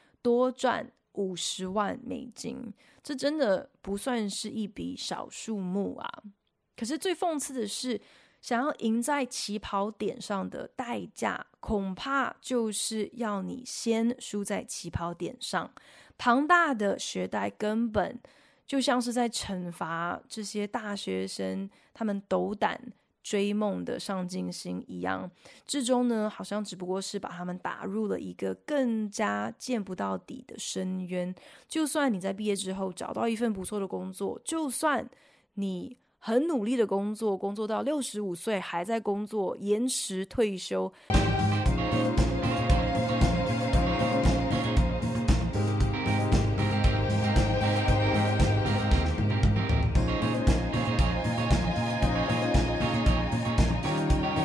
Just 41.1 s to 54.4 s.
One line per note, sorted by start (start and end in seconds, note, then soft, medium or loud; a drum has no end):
41.10 41.62 D#3 medium
41.10 41.62 G#3 medium
41.10 41.66 G#3 loud
41.10 41.68 B3 medium
41.10 41.62 C4 medium
41.10 41.67 C4 medium
41.10 41.66 D#4 medium
41.10 41.27 D#4 medium
41.10 41.64 G4 medium
41.10 41.65 G4 medium
41.10 41.68 G4 medium
41.10 41.26 G4 loud
41.10 41.68 A#4 loud
41.10 41.25 C5 loud
41.10 41.64 G5 medium
41.10 closed hi-hat medium
41.14 41.33 G#1 loud
41.14 kick loud
41.14 snare loud
41.14 cowbell medium
41.14 high conga medium
41.26 muted clean electric guitar stroke medium
41.26 high conga medium
41.39 41.58 G#2 loud
41.39 muted clean electric guitar stroke soft
41.39 open hi-hat medium
41.39 high conga medium
41.52 41.63 D#4 medium
41.52 41.63 G4 medium
41.52 41.63 C5 medium
41.52 closed hi-hat soft
41.65 41.84 A#1 medium
41.65 45.51 C#3 medium
41.65 41.84 G#3 medium
41.65 53.81 G#3 medium
41.65 41.84 C#4 medium
41.65 45.51 C#4 medium
41.65 41.84 D#4 medium
41.65 45.51 D#4 medium
41.65 41.84 F4 medium
41.65 45.51 C5 medium
41.65 41.84 C5 medium
41.65 45.51 F5 medium
41.65 muted clean electric guitar stroke soft
41.65 kick medium
41.65 closed hi-hat medium
41.65 muted conga soft
41.78 41.90 D#4 medium
41.78 41.90 G#4 medium
41.78 41.91 C#5 medium
41.91 42.10 A#2 medium
41.91 42.01 G#3 medium
41.91 42.01 C#4 medium
41.91 42.02 D#4 medium
41.91 42.01 D#4 medium
41.91 42.01 F4 medium
41.91 42.02 G#4 medium
41.91 42.01 C5 medium
41.91 42.02 C#5 medium
41.91 open hi-hat medium
41.91 muted conga medium
42.04 42.76 G#3 medium
42.04 42.76 C#4 medium
42.04 42.76 D#4 medium
42.04 42.76 F4 medium
42.04 42.77 C5 medium
42.04 muted clean electric guitar stroke soft
42.04 closed hi-hat soft
42.17 42.36 A#1 loud
42.17 muted clean electric guitar stroke soft
42.17 kick loud
42.17 snare loud
42.17 closed hi-hat medium
42.17 high conga medium
42.30 muted clean electric guitar stroke soft
42.42 42.53 A#2 medium
42.42 42.56 D#4 medium
42.42 42.55 G#4 medium
42.42 42.55 C#5 medium
42.42 open hi-hat medium
42.42 muted conga medium
42.42 low conga medium
42.56 42.67 A#2 medium
42.56 42.67 D#4 soft
42.56 42.67 G#4 medium
42.56 42.67 C#5 medium
42.56 closed hi-hat soft
42.69 42.88 A#1 loud
42.69 42.89 D#4 medium
42.69 42.82 G#4 medium
42.69 42.81 C#5 medium
42.69 kick loud
42.69 closed hi-hat medium
42.82 muted clean electric guitar stroke soft
42.95 43.05 A#2 medium
42.95 muted clean electric guitar stroke soft
42.95 open hi-hat medium
42.95 muted conga medium
43.08 43.18 A#2 medium
43.08 43.20 D#4 soft
43.08 43.19 G#4 medium
43.08 43.19 C#5 medium
43.08 closed hi-hat soft
43.21 43.40 A#1 medium
43.21 muted clean electric guitar stroke soft
43.21 kick loud
43.21 snare loud
43.21 closed hi-hat medium
43.21 high conga medium
43.33 muted clean electric guitar stroke soft
43.33 high conga medium
43.46 43.67 A#2 medium
43.46 open hi-hat medium
43.61 muted clean electric guitar stroke soft
43.61 closed hi-hat soft
43.72 43.92 A#1 loud
43.72 43.91 G#3 medium
43.72 43.91 C#4 medium
43.72 43.91 D#4 medium
43.72 43.91 F4 medium
43.72 43.91 C5 medium
43.72 muted clean electric guitar stroke soft
43.72 kick medium
43.72 closed hi-hat medium
43.87 43.99 D#4 medium
43.87 44.00 G#4 medium
43.87 44.00 C#5 medium
43.97 44.18 A#2 medium
43.97 44.07 G#3 medium
43.97 44.07 C#4 medium
43.97 44.07 D#4 medium
43.97 44.10 D#4 medium
43.97 44.08 F4 medium
43.97 44.11 G#4 medium
43.97 44.08 C5 loud
43.97 open hi-hat medium
43.97 muted conga medium
44.01 44.11 C#5 medium
44.11 44.83 G#3 medium
44.11 44.83 C#4 medium
44.11 44.83 D#4 medium
44.11 44.84 F4 medium
44.11 44.84 C5 medium
44.11 muted clean electric guitar stroke soft
44.11 closed hi-hat soft
44.24 44.43 A#1 loud
44.24 muted clean electric guitar stroke soft
44.24 kick medium
44.24 snare loud
44.24 closed hi-hat medium
44.24 high conga medium
44.38 muted clean electric guitar stroke soft
44.51 44.61 A#2 medium
44.51 44.64 D#4 medium
44.51 44.64 G#4 medium
44.51 44.63 C#5 medium
44.51 open hi-hat medium
44.51 muted conga medium
44.51 low conga medium
44.64 44.73 A#2 medium
44.64 44.75 D#4 medium
44.64 44.75 G#4 medium
44.64 44.75 C#5 medium
44.64 closed hi-hat soft
44.77 44.95 A#1 loud
44.77 muted clean electric guitar stroke soft
44.77 kick loud
44.77 closed hi-hat medium
44.90 muted clean electric guitar stroke soft
45.02 45.12 A#2 medium
45.02 open hi-hat medium
45.02 muted conga medium
45.15 45.24 A#2 loud
45.15 muted clean electric guitar stroke medium
45.15 closed hi-hat soft
45.28 45.47 A#1 medium
45.28 muted clean electric guitar stroke soft
45.28 kick loud
45.28 snare loud
45.28 closed hi-hat medium
45.28 high conga medium
45.41 muted clean electric guitar stroke medium
45.41 high conga medium
45.53 45.91 G#2 medium
45.53 49.92 C3 medium
45.53 45.96 G#3 medium
45.53 49.92 A#3 medium
45.53 45.96 C4 medium
45.53 45.96 D#4 medium
45.53 45.96 G4 medium
45.53 49.92 G4 medium
45.53 45.97 A#4 loud
45.53 open hi-hat medium
45.67 muted clean electric guitar stroke medium
45.67 closed hi-hat soft
45.80 muted clean electric guitar stroke soft
45.80 kick medium
45.80 closed hi-hat medium
45.80 muted conga soft
45.94 46.04 C4 medium
45.94 46.05 G4 medium
45.94 46.05 A#4 medium
46.04 46.25 G#2 loud
46.04 46.14 G#3 medium
46.04 46.15 C4 medium
46.04 46.17 C4 medium
46.04 46.15 D#4 medium
46.04 46.15 G4 medium
46.04 46.17 G4 medium
46.04 46.15 A#4 medium
46.04 46.17 A#4 medium
46.04 open hi-hat medium
46.04 muted conga medium
46.18 46.90 G#3 medium
46.18 46.91 C4 medium
46.18 46.91 D#4 medium
46.18 46.91 G4 medium
46.18 46.91 A#4 medium
46.18 muted clean electric guitar stroke soft
46.18 closed hi-hat soft
46.32 46.51 G#1 loud
46.32 muted clean electric guitar stroke soft
46.32 kick loud
46.32 snare loud
46.32 closed hi-hat medium
46.32 high conga medium
46.45 muted clean electric guitar stroke soft
46.58 46.67 G#2 medium
46.58 46.72 C4 medium
46.58 49.66 D#4 medium
46.58 46.71 G4 medium
46.58 46.70 A#4 loud
46.58 49.66 C5 medium
46.58 49.66 G5 medium
46.58 open hi-hat medium
46.58 muted conga soft
46.58 low conga medium
46.71 46.80 G#2 medium
46.71 46.83 C4 medium
46.71 46.82 G4 medium
46.71 46.82 A#4 medium
46.71 closed hi-hat soft
46.84 47.03 G#1 loud
46.84 46.98 C4 medium
46.84 46.97 G4 medium
46.84 46.97 A#4 loud
46.84 kick loud
46.84 closed hi-hat medium
46.98 muted clean electric guitar stroke soft
47.09 47.18 G#2 medium
47.09 muted clean electric guitar stroke soft
47.09 open hi-hat medium
47.09 muted conga medium
47.22 47.32 G#2 medium
47.22 47.35 C4 soft
47.22 47.34 G4 medium
47.22 47.34 A#4 medium
47.22 closed hi-hat soft
47.36 47.54 G#1 medium
47.36 muted clean electric guitar stroke soft
47.36 kick medium
47.36 snare loud
47.36 closed hi-hat medium
47.36 high conga medium
47.50 muted clean electric guitar stroke soft
47.50 high conga medium
47.61 47.80 G#2 loud
47.61 47.75 C4 medium
47.61 47.75 G4 loud
47.61 47.74 A#4 medium
47.61 open hi-hat medium
47.76 47.86 C4 medium
47.76 47.86 G4 medium
47.76 47.86 A#4 medium
47.76 closed hi-hat soft
47.87 48.07 G#1 loud
47.87 48.05 G#3 medium
47.87 48.06 C4 medium
47.87 48.06 D#4 medium
47.87 48.06 G4 medium
47.87 48.06 C5 loud
47.87 muted clean electric guitar stroke soft
47.87 kick medium
47.87 closed hi-hat medium
47.87 muted conga soft
48.02 48.14 C4 medium
48.02 48.15 G4 medium
48.02 48.15 A#4 medium
48.13 48.41 G#2 loud
48.13 48.22 G#3 medium
48.13 48.23 C4 medium
48.13 48.25 C4 medium
48.13 48.23 D#4 medium
48.13 48.23 G4 medium
48.13 48.25 G4 medium
48.13 48.23 A#4 medium
48.13 48.26 A#4 medium
48.13 open hi-hat medium
48.13 muted conga medium
48.25 48.98 G#3 medium
48.25 48.98 C4 medium
48.25 48.98 D#4 medium
48.25 48.99 G4 medium
48.25 48.99 C5 medium
48.25 muted clean electric guitar stroke soft
48.25 closed hi-hat soft
48.39 48.58 G#1 loud
48.39 muted clean electric guitar stroke soft
48.39 kick loud
48.39 snare medium
48.39 closed hi-hat medium
48.39 high conga medium
48.52 muted clean electric guitar stroke soft
48.65 48.75 G#2 medium
48.65 48.78 C4 medium
48.65 48.78 G4 medium
48.65 48.77 A#4 loud
48.65 open hi-hat medium
48.65 muted conga medium
48.65 low conga medium
48.78 48.88 G#2 medium
48.78 48.90 C4 soft
48.78 48.89 G4 soft
48.78 48.89 A#4 medium
48.78 closed hi-hat soft
48.91 49.10 D#2 loud
48.91 49.05 C4 medium
48.91 49.04 G4 medium
48.91 49.03 A#4 medium
48.91 kick loud
48.91 snare medium
49.04 muted clean electric guitar stroke soft
49.04 snare medium
49.17 49.36 G#2 medium
49.17 muted clean electric guitar stroke soft
49.17 muted conga medium
49.17 low conga medium
49.30 49.41 C4 soft
49.30 49.41 G4 medium
49.30 49.41 A#4 medium
49.30 high tom medium
49.43 49.62 G#2 medium
49.43 muted clean electric guitar stroke soft
49.43 kick loud
49.43 mid tom medium
49.43 high conga medium
49.56 49.68 C4 medium
49.56 49.68 G4 medium
49.56 49.69 A#4 medium
49.56 high conga medium
49.69 49.88 A1 medium
49.69 49.80 C4 medium
49.69 49.80 G4 medium
49.69 49.80 A#4 medium
49.69 floor tom loud
49.83 muted clean electric guitar stroke soft
49.83 floor tom medium
49.94 50.14 A#1 medium
49.94 54.44 C#3 medium
49.94 50.13 G#3 medium
49.94 50.13 C#4 medium
49.94 50.13 D#4 medium
49.94 54.44 D#4 medium
49.94 53.80 F4 medium
49.94 50.13 F4 medium
49.94 52.00 C5 medium
49.94 50.13 C5 medium
49.94 53.80 D#5 medium
49.94 53.81 G#5 medium
49.94 muted clean electric guitar stroke soft
49.94 kick medium
49.94 splash medium
49.94 muted conga soft
50.08 50.20 D#4 medium
50.08 50.21 G#4 medium
50.08 50.21 C#5 medium
50.20 50.40 A#2 medium
50.20 50.29 G#3 medium
50.20 50.30 C#4 medium
50.20 50.30 D#4 medium
50.20 50.32 D#4 medium
50.20 50.30 F4 medium
50.20 50.32 G#4 medium
50.20 50.30 C5 medium
50.20 50.32 C#5 medium
50.20 open hi-hat medium
50.20 muted conga medium
50.33 51.05 G#3 medium
50.33 51.05 C#4 medium
50.33 51.06 D#4 medium
50.33 51.06 F4 medium
50.33 51.06 C5 medium
50.33 muted clean electric guitar stroke soft
50.33 closed hi-hat soft
50.47 50.66 A#1 loud
50.47 muted clean electric guitar stroke soft
50.47 kick loud
50.47 snare loud
50.47 closed hi-hat medium
50.47 high conga medium
50.60 muted clean electric guitar stroke soft
50.73 50.83 A#2 medium
50.73 50.86 D#4 medium
50.73 50.86 G#4 medium
50.73 50.85 C#5 medium
50.73 open hi-hat medium
50.73 muted conga soft
50.73 low conga medium
50.85 50.96 A#2 medium
50.85 50.97 D#4 medium
50.85 50.97 G#4 medium
50.85 50.97 C#5 medium
50.85 closed hi-hat soft
50.99 51.17 A#1 loud
50.99 51.12 D#4 medium
50.99 51.11 G#4 medium
50.99 51.10 C#5 loud
50.99 kick loud
50.99 closed hi-hat medium
51.11 muted clean electric guitar stroke soft
51.24 51.34 A#2 medium
51.24 muted clean electric guitar stroke soft
51.24 open hi-hat medium
51.24 muted conga medium
51.38 51.47 A#2 medium
51.38 51.49 D#4 soft
51.38 51.49 G#4 soft
51.38 51.48 C#5 medium
51.38 closed hi-hat soft
51.50 51.69 A#1 medium
51.50 muted clean electric guitar stroke soft
51.50 kick loud
51.50 snare loud
51.50 closed hi-hat medium
51.50 high conga medium
51.64 muted clean electric guitar stroke soft
51.64 high conga medium
51.76 51.95 A#2 medium
51.76 open hi-hat medium
51.90 muted clean electric guitar stroke soft
51.90 closed hi-hat soft
52.01 52.21 A#1 medium
52.01 52.20 G#3 medium
52.01 52.20 C#4 medium
52.01 53.83 C#4 medium
52.01 52.20 D#4 medium
52.01 52.20 F4 medium
52.01 52.21 C5 medium
52.01 muted clean electric guitar stroke soft
52.01 kick medium
52.01 closed hi-hat medium
52.01 muted conga soft
52.16 52.27 D#4 medium
52.16 52.28 G#4 medium
52.16 52.28 C#5 medium
52.27 52.47 A#2 medium
52.27 52.37 G#3 medium
52.27 52.37 C#4 medium
52.27 52.37 D#4 medium
52.27 52.39 D#4 medium
52.27 52.37 F4 medium
52.27 52.39 G#4 medium
52.27 52.37 C5 medium
52.27 52.40 C#5 medium
52.27 open hi-hat medium
52.27 muted conga medium
52.40 53.13 G#3 medium
52.40 53.13 C#4 medium
52.40 53.13 D#4 medium
52.40 53.13 F4 medium
52.40 53.14 C5 medium
52.40 muted clean electric guitar stroke soft
52.40 closed hi-hat soft
52.54 52.73 A#1 loud
52.54 muted clean electric guitar stroke soft
52.54 kick medium
52.54 snare loud
52.54 closed hi-hat medium
52.54 high conga medium
52.68 muted clean electric guitar stroke soft
52.80 52.90 A#2 medium
52.80 52.94 D#4 medium
52.80 52.93 G#4 medium
52.80 52.93 C#5 medium
52.80 open hi-hat medium
52.80 muted conga medium
52.80 low conga medium
52.93 53.03 A#2 medium
52.93 53.05 D#4 medium
52.93 53.05 G#4 medium
52.93 53.05 C#5 medium
52.93 closed hi-hat soft
53.06 53.25 A#1 loud
53.06 53.20 D#4 medium
53.06 53.19 G#4 loud
53.06 53.19 C#5 medium
53.06 kick loud
53.06 closed hi-hat medium
53.20 muted clean electric guitar stroke soft
53.32 53.42 A#2 loud
53.32 muted clean electric guitar stroke soft
53.32 open hi-hat medium
53.32 muted conga medium
53.45 53.55 A#2 medium
53.45 53.57 D#4 soft
53.45 53.56 G#4 medium
53.45 53.56 C#5 medium
53.45 closed hi-hat soft
53.58 53.77 A#1 loud
53.58 kick loud
53.58 snare loud
53.58 closed hi-hat medium
53.58 high conga medium
53.71 muted clean electric guitar stroke medium
53.71 high conga medium
53.83 54.21 D#3 loud
53.83 53.90 F3 medium
53.83 54.44 G3 medium
53.83 54.44 A#3 medium
53.83 54.26 C#4 medium
53.83 53.97 D#4 medium
53.83 54.26 D#4 medium
53.83 54.44 D#4 medium
53.83 54.26 F4 medium
53.83 53.97 G4 medium
53.83 54.26 A#4 loud
53.83 54.44 C#5 medium
53.83 53.96 C#5 medium
53.83 54.44 G5 medium
53.83 open hi-hat medium
53.90 54.28 G3 medium
53.97 muted clean electric guitar stroke soft
53.97 closed hi-hat soft
54.10 muted clean electric guitar stroke soft
54.10 kick loud
54.10 closed hi-hat medium
54.10 muted conga soft
54.23 54.35 D#4 medium
54.23 54.36 G4 medium
54.23 54.37 C#5 medium
54.35 54.44 D#3 loud
54.35 54.44 G3 medium
54.35 54.44 C#4 medium
54.35 54.44 D#4 medium
54.35 54.44 F4 medium
54.35 54.44 G4 medium
54.35 54.44 A#4 medium
54.35 54.44 C#5 medium
54.35 open hi-hat medium
54.35 muted conga medium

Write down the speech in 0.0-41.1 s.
多赚五十万美金，这真的不算是一笔小数目啊！可是最讽刺的是，想要赢在起跑点上的代价，恐怕就是要你先输在起跑点上。庞大的学贷根本就像是在惩罚这些大学生，他们斗胆追梦的上进心一样。至终呢，好像只不过是把他们打入了一个更加见不到底的深渊。就算你在毕业之后找到一份不错的工作，就算你。很努力的工作，工作到六十五岁还在工作，延迟退休，